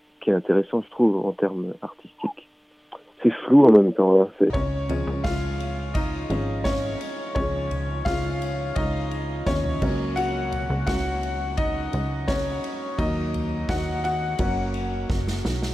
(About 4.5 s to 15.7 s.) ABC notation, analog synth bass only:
X:1
M:4/4
L:1/16
Q:1/4=85
K:F#
V:1 name="Analog synth bass" clef=bass
C,,3 C,, C,,6 G,,,4 z2 | C,,4 C,,4 C,,4 D,,2 C,,2- | C,,3 C,, C,,6 C,,4 z2 | D,,4 D,,4 F,,,4 F,,,2 B,,,2 |]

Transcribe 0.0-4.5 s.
qui est intéressant je trouve en termes artistiques c'est flou en même temps. Hein.